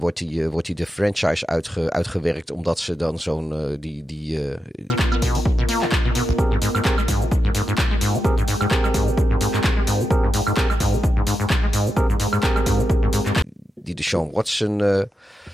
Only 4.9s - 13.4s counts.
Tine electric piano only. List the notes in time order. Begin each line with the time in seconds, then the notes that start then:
6.38 C4 G4 G#4 A#4
6.85 C4 G4 G#4 A#4
8.24 C4 G4 G#4 A#4
8.71 C4 G4 G#4 A#4
10.10 C4 G4 G#4 A#4
10.57 C4 G4 G#4 A#4
11.97 C4 G4 G#4 A#4
12.43 C4 G4 G#4 A#4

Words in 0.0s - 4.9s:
wordt hij, eh, wordt hij de franchise uitge, uitgewerkt. Omdat ze dan zo'n eh, die, die, eh,